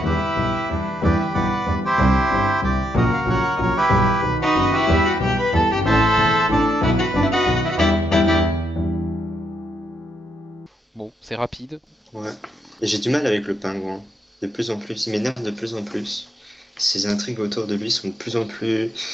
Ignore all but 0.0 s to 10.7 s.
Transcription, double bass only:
\new Staff \with { instrumentName = "Double bass" } { \clef bass \time 3/4 \key e \minor \tempo 4 = 186 e,8 r8 b,,8 r8 e,8 r8 | e,8 r8 b,,8 r8 e,8 r8 | c,8 r8 g,,8 r8 c,8 r8 | ais,,8 r8 ais,,8 r8 ais,,8 r8 |
b,,8 r8 b,,8 r8 fis,,8 r8 | e,8 r8 b,,8 r8 e,8 g,,8 | a,,8 r8 e,,8 r8 a,,8 r8 | b,,8 r8 fis,,8 r8 b,,8 r8 |
e,8 r8 e,8 e,8 r4 | e,8 r2 r8 | r2. | }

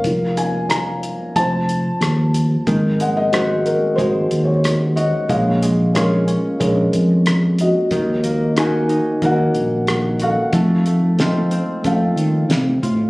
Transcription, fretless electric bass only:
\new Staff \with { instrumentName = "Fretless electric bass" } { \clef bass \time 4/4 \key aes \mixolydian \tempo 4 = 92 f,,2 f,,4 ees,4 | aes,,2 aes,,8 ees,4. | bes,,2 bes,,8 f,4. | ees,2 ees,8 bes,,4. |
f,2 f,8 ees8 c8 a,8 | }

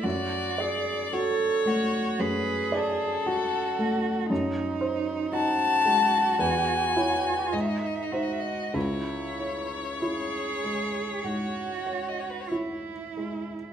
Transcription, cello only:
\new Staff \with { instrumentName = "Cello" } { \time 4/4 \key cis \minor \tempo 4 = 54 fis'8 gis'8 a'8 fis'8 gis'4 fis'4 | dis'4 fis'2 dis'8 fis'8 | e'4 gis'4 fis'4 e'4 | }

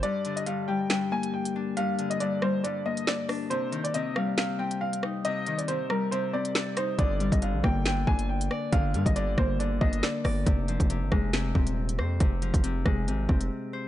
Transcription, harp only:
\new Staff \with { instrumentName = "Harp" } { \clef bass \time 4/4 \key g \phrygian \tempo 4 = 138 g,8 d8 g,8 g8 g,8 bes4 d'8 | g,8 d8 g,8 g8 g,8 bes4 d'8 | c8 ees8 c8 g8 c8 c'4 ees'8 | c8 ees8 c8 g8 c8 c'4 ees'8 |
d8 g8 d8 bes8 d8 d'4 d''8 | d8 g8 d8 bes8 d8 d'4 d''8 | c8 f8 c8 aes8 c8 c'4 c''8 | c8 f8 c8 aes8 c8 c'4 c''8 | }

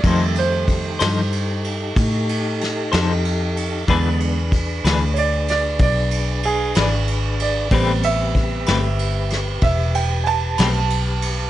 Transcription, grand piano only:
<<
  \new Staff \with { instrumentName = "Grand piano" } { \time 12/8 \key a \minor \tempo 4. = 63 d''8 c''2 r2. r8 | r2 <cis'' d''>8 d''8 d''4 gis'8 d''4 d''8~ | d''8 e''2 r8 e''8 g''8 <gis'' a''>2 | }
  \new Staff \with { instrumentName = "Grand piano" } { \clef bass \time 12/8 \key a \minor <ees g a>4. r1 r8 | <d gis b>8 r1 r4. | <g b c'>1. | }
>>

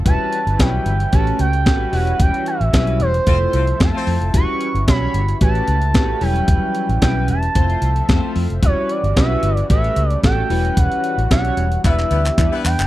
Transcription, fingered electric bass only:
\new Staff \with { instrumentName = "Fingered electric bass" } { \clef bass \time 4/4 \key e \dorian \tempo 4 = 112 e,,16 r8 g,,16 b,,8 g,,8 a,,8 cis,8 a,,8 e,,8 | e,,16 r8 a,,16 b,,8 e,,8 f,,8 c,8 f,16 r16 f,16 f,,16 | e,,16 r8 g,,16 b,,8 g,,8 a,,8 cis,8 a,,8 e,,8 | e,,16 r8 a,,16 b,,8 e,,8 f,,8 c,8 f,16 r16 f,16 f,,16 |
e,,16 r8 g,,16 b,,8 g,,8 a,,8 cis,8 a,,8 e,,8 | e,,16 r8 a,,16 b,,8 e,,8 e,,8 d,8 e,16 r16 e,16 fis,,16 | }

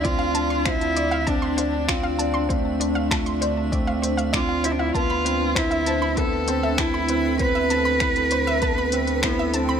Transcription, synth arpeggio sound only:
\new Staff \with { instrumentName = "Synth arpeggio sound" } { \time 4/4 \key d \dorian \tempo 4 = 98 d''16 f''16 a''16 c'''16 c''16 r16 d''16 f''16 a''16 c'''16 c''16 r16 d''16 f''16 a''16 c'''16 | c''16 r16 d''16 f''16 a''16 c'''16 c''16 r16 d''16 f''16 c''16 f''16 d''16 f''16 c''16 f''16 | a''16 b''16 b'16 r16 c''16 e''16 a''16 b''16 b'16 r16 c''16 e''16 a''16 b''16 b'16 r16 | c''16 e''16 a''16 b''16 b'16 r16 c''16 e''16 a''16 b''16 b'16 r16 c''16 e''16 a''16 b''16 | }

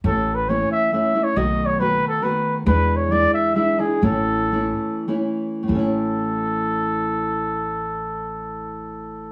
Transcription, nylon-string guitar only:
\new Staff \with { instrumentName = "Nylon-string guitar" } { \time 3/4 \key a \major \tempo 4 = 124 <a, e a cis' e'>4 <e a cis' e'>4 <e a cis' e'>8 <a cis' e'>8 | <b, dis a b fis'>4 <dis a b fis'>4 <dis a b fis'>4 | <e, b, e gis d' e'>4 <e gis d' e'>4 <e gis d' e'>8 <e gis d' e'>8 | <a, e a cis' e'>4 <e a cis' e'>4 <e a cis' e'>4 |
<a, e a cis' e'>2.~ | <a, e a cis' e'>2. | }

